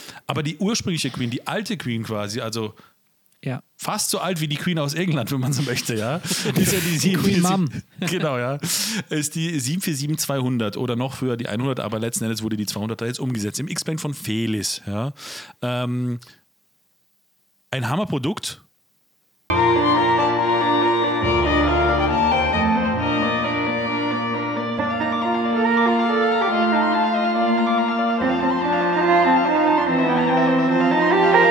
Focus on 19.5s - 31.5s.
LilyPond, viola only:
\new Staff \with { instrumentName = "Viola" } { \time 4/4 \key bes \major \tempo 4 = 141 f'8 d'8 f'8 d'8 f'8 d'8 f'8 d'8 | f'8 d'8 f'8 d'8 bes8 c'8 a8 c'8 | d'8 bes8 d'8 bes8 d'8 bes8 d'8 bes8 | bes1 |
a2 bes2 | f1 | e2 f2 | }